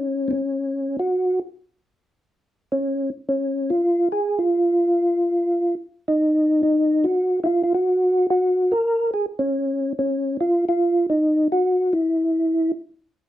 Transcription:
0, 0, Header, 1, 2, 480
1, 0, Start_track
1, 0, Key_signature, -5, "major"
1, 0, Tempo, 418994
1, 1332, Time_signature, 4, 2, 24, 8
1, 15220, End_track
2, 0, Start_track
2, 0, Title_t, "Tonewheel organ"
2, 0, Program_c, 0, 16
2, 0, Note_on_c, 0, 61, 73
2, 320, Note_on_c, 0, 60, 53
2, 330, Note_off_c, 0, 61, 0
2, 352, Note_on_c, 0, 61, 85
2, 374, Note_off_c, 0, 60, 0
2, 1106, Note_off_c, 0, 61, 0
2, 1139, Note_on_c, 0, 66, 87
2, 1597, Note_off_c, 0, 66, 0
2, 3116, Note_on_c, 0, 61, 73
2, 3550, Note_off_c, 0, 61, 0
2, 3765, Note_on_c, 0, 61, 70
2, 4240, Note_on_c, 0, 65, 89
2, 4248, Note_off_c, 0, 61, 0
2, 4679, Note_off_c, 0, 65, 0
2, 4722, Note_on_c, 0, 68, 83
2, 5024, Note_on_c, 0, 65, 72
2, 5031, Note_off_c, 0, 68, 0
2, 6586, Note_off_c, 0, 65, 0
2, 6966, Note_on_c, 0, 63, 74
2, 7581, Note_off_c, 0, 63, 0
2, 7595, Note_on_c, 0, 63, 88
2, 8067, Note_on_c, 0, 66, 92
2, 8086, Note_off_c, 0, 63, 0
2, 8474, Note_off_c, 0, 66, 0
2, 8519, Note_on_c, 0, 64, 58
2, 8541, Note_on_c, 0, 65, 88
2, 8555, Note_off_c, 0, 64, 0
2, 8732, Note_off_c, 0, 65, 0
2, 8746, Note_on_c, 0, 65, 69
2, 8854, Note_off_c, 0, 65, 0
2, 8872, Note_on_c, 0, 66, 92
2, 9471, Note_off_c, 0, 66, 0
2, 9514, Note_on_c, 0, 66, 93
2, 9986, Note_on_c, 0, 70, 101
2, 10005, Note_off_c, 0, 66, 0
2, 10433, Note_off_c, 0, 70, 0
2, 10467, Note_on_c, 0, 68, 87
2, 10606, Note_off_c, 0, 68, 0
2, 10757, Note_on_c, 0, 61, 78
2, 11371, Note_off_c, 0, 61, 0
2, 11442, Note_on_c, 0, 61, 81
2, 11880, Note_off_c, 0, 61, 0
2, 11921, Note_on_c, 0, 65, 92
2, 12200, Note_off_c, 0, 65, 0
2, 12242, Note_on_c, 0, 65, 86
2, 12674, Note_off_c, 0, 65, 0
2, 12713, Note_on_c, 0, 63, 71
2, 13148, Note_off_c, 0, 63, 0
2, 13199, Note_on_c, 0, 66, 88
2, 13667, Note_on_c, 0, 64, 80
2, 13677, Note_off_c, 0, 66, 0
2, 14568, Note_off_c, 0, 64, 0
2, 15220, End_track
0, 0, End_of_file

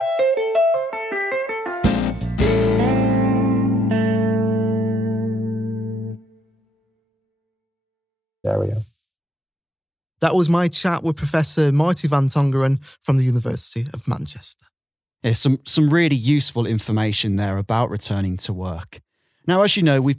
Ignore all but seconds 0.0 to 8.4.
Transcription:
0, 0, Header, 1, 6, 480
1, 0, Start_track
1, 0, Tempo, 556070
1, 156, Time_signature, 4, 2, 24, 8
1, 7285, End_track
2, 0, Start_track
2, 0, Title_t, "Clean electric guitar"
2, 0, Program_c, 0, 27
2, 4, Note_on_c, 0, 76, 82
2, 156, Note_off_c, 0, 76, 0
2, 165, Note_on_c, 0, 72, 89
2, 316, Note_off_c, 0, 72, 0
2, 320, Note_on_c, 0, 69, 85
2, 474, Note_off_c, 0, 69, 0
2, 475, Note_on_c, 0, 76, 91
2, 631, Note_off_c, 0, 76, 0
2, 639, Note_on_c, 0, 72, 79
2, 793, Note_off_c, 0, 72, 0
2, 801, Note_on_c, 0, 69, 91
2, 954, Note_off_c, 0, 69, 0
2, 965, Note_on_c, 0, 67, 76
2, 1116, Note_off_c, 0, 67, 0
2, 1135, Note_on_c, 0, 72, 84
2, 1282, Note_off_c, 0, 72, 0
2, 1287, Note_on_c, 0, 69, 92
2, 1431, Note_on_c, 0, 65, 90
2, 1437, Note_off_c, 0, 69, 0
2, 1690, Note_off_c, 0, 65, 0
2, 2083, Note_on_c, 0, 69, 78
2, 5260, Note_off_c, 0, 69, 0
2, 7285, End_track
3, 0, Start_track
3, 0, Title_t, "Clean electric guitar"
3, 0, Program_c, 1, 27
3, 2411, Note_on_c, 1, 60, 81
3, 3336, Note_off_c, 1, 60, 0
3, 3375, Note_on_c, 1, 57, 82
3, 5266, Note_off_c, 1, 57, 0
3, 7285, End_track
4, 0, Start_track
4, 0, Title_t, "Clean electric guitar"
4, 0, Program_c, 2, 27
4, 1589, Note_on_c, 2, 46, 82
4, 1592, Note_on_c, 2, 56, 82
4, 1596, Note_on_c, 2, 60, 94
4, 1599, Note_on_c, 2, 62, 85
4, 1797, Note_off_c, 2, 46, 0
4, 1798, Note_off_c, 2, 56, 0
4, 1800, Note_off_c, 2, 60, 0
4, 1802, Note_off_c, 2, 62, 0
4, 2059, Note_on_c, 2, 45, 84
4, 2073, Note_on_c, 2, 55, 103
4, 2084, Note_on_c, 2, 61, 95
4, 2094, Note_on_c, 2, 64, 99
4, 5283, Note_off_c, 2, 45, 0
4, 5290, Note_off_c, 2, 55, 0
4, 5296, Note_off_c, 2, 61, 0
4, 5300, Note_off_c, 2, 64, 0
4, 7285, End_track
5, 0, Start_track
5, 0, Title_t, "Fingered electric bass"
5, 0, Program_c, 3, 33
5, 1593, Note_on_c, 3, 34, 84
5, 1879, Note_off_c, 3, 34, 0
5, 1910, Note_on_c, 3, 34, 83
5, 2061, Note_off_c, 3, 34, 0
5, 2076, Note_on_c, 3, 33, 94
5, 5257, Note_off_c, 3, 33, 0
5, 7285, End_track
6, 0, Start_track
6, 0, Title_t, "Drums"
6, 1589, Note_on_c, 9, 42, 90
6, 1592, Note_on_c, 9, 36, 88
6, 1595, Note_on_c, 9, 38, 105
6, 1675, Note_off_c, 9, 42, 0
6, 1678, Note_off_c, 9, 36, 0
6, 1681, Note_off_c, 9, 38, 0
6, 1904, Note_on_c, 9, 42, 59
6, 1990, Note_off_c, 9, 42, 0
6, 2071, Note_on_c, 9, 49, 84
6, 2073, Note_on_c, 9, 36, 93
6, 2158, Note_off_c, 9, 49, 0
6, 2159, Note_off_c, 9, 36, 0
6, 7285, End_track
0, 0, End_of_file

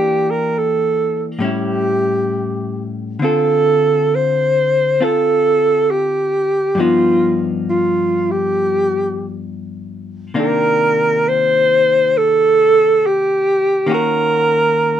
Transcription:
0, 0, Header, 1, 3, 480
1, 0, Start_track
1, 0, Tempo, 895522
1, 1710, Time_signature, 4, 2, 24, 8
1, 3148, Tempo, 886263
1, 8087, End_track
2, 0, Start_track
2, 0, Title_t, "Alto saxophone"
2, 0, Program_c, 0, 65
2, 0, Note_on_c, 0, 67, 73
2, 165, Note_on_c, 0, 70, 62
2, 173, Note_off_c, 0, 67, 0
2, 311, Note_on_c, 0, 69, 68
2, 319, Note_off_c, 0, 70, 0
2, 676, Note_off_c, 0, 69, 0
2, 794, Note_on_c, 0, 67, 71
2, 1558, Note_off_c, 0, 67, 0
2, 1739, Note_on_c, 0, 69, 83
2, 2225, Note_on_c, 0, 72, 81
2, 2233, Note_off_c, 0, 69, 0
2, 2702, Note_on_c, 0, 69, 84
2, 2710, Note_off_c, 0, 72, 0
2, 3168, Note_on_c, 0, 67, 78
2, 3176, Note_off_c, 0, 69, 0
2, 3652, Note_on_c, 0, 65, 81
2, 3660, Note_off_c, 0, 67, 0
2, 4029, Note_off_c, 0, 65, 0
2, 4136, Note_on_c, 0, 65, 73
2, 4468, Note_on_c, 0, 67, 76
2, 4476, Note_off_c, 0, 65, 0
2, 5087, Note_off_c, 0, 67, 0
2, 5599, Note_on_c, 0, 70, 87
2, 6078, Note_on_c, 0, 72, 99
2, 6086, Note_off_c, 0, 70, 0
2, 6561, Note_on_c, 0, 69, 101
2, 6570, Note_off_c, 0, 72, 0
2, 7043, Note_on_c, 0, 67, 78
2, 7051, Note_off_c, 0, 69, 0
2, 7496, Note_off_c, 0, 67, 0
2, 7518, Note_on_c, 0, 70, 85
2, 8087, Note_off_c, 0, 70, 0
2, 8087, End_track
3, 0, Start_track
3, 0, Title_t, "Hollow-body jazz guitar"
3, 0, Program_c, 1, 26
3, 0, Note_on_c, 1, 52, 41
3, 0, Note_on_c, 1, 58, 45
3, 0, Note_on_c, 1, 62, 48
3, 0, Note_on_c, 1, 67, 52
3, 743, Note_on_c, 1, 45, 44
3, 745, Note_off_c, 1, 52, 0
3, 752, Note_on_c, 1, 55, 43
3, 753, Note_off_c, 1, 58, 0
3, 757, Note_off_c, 1, 62, 0
3, 760, Note_off_c, 1, 67, 0
3, 760, Note_on_c, 1, 61, 44
3, 774, Note_on_c, 1, 64, 44
3, 1709, Note_off_c, 1, 45, 0
3, 1712, Note_on_c, 1, 50, 45
3, 1713, Note_off_c, 1, 55, 0
3, 1717, Note_off_c, 1, 61, 0
3, 1724, Note_off_c, 1, 64, 0
3, 1727, Note_on_c, 1, 60, 47
3, 1732, Note_on_c, 1, 65, 46
3, 1740, Note_on_c, 1, 69, 47
3, 2676, Note_off_c, 1, 60, 0
3, 2682, Note_off_c, 1, 65, 0
3, 2683, Note_on_c, 1, 60, 31
3, 2685, Note_off_c, 1, 69, 0
3, 2688, Note_on_c, 1, 65, 37
3, 2692, Note_on_c, 1, 69, 37
3, 3623, Note_on_c, 1, 43, 43
3, 3630, Note_off_c, 1, 50, 0
3, 3635, Note_off_c, 1, 60, 0
3, 3637, Note_on_c, 1, 53, 45
3, 3638, Note_off_c, 1, 65, 0
3, 3640, Note_off_c, 1, 69, 0
3, 3648, Note_on_c, 1, 59, 46
3, 3651, Note_on_c, 1, 63, 47
3, 5549, Note_off_c, 1, 43, 0
3, 5556, Note_off_c, 1, 53, 0
3, 5561, Note_off_c, 1, 59, 0
3, 5563, Note_off_c, 1, 63, 0
3, 5569, Note_on_c, 1, 48, 40
3, 5573, Note_on_c, 1, 58, 44
3, 5577, Note_on_c, 1, 51, 41
3, 5579, Note_on_c, 1, 62, 47
3, 7470, Note_off_c, 1, 51, 0
3, 7476, Note_off_c, 1, 58, 0
3, 7477, Note_off_c, 1, 48, 0
3, 7477, Note_on_c, 1, 51, 44
3, 7482, Note_on_c, 1, 58, 44
3, 7483, Note_off_c, 1, 62, 0
3, 7493, Note_on_c, 1, 61, 46
3, 7502, Note_on_c, 1, 66, 52
3, 8087, Note_off_c, 1, 51, 0
3, 8087, Note_off_c, 1, 58, 0
3, 8087, Note_off_c, 1, 61, 0
3, 8087, Note_off_c, 1, 66, 0
3, 8087, End_track
0, 0, End_of_file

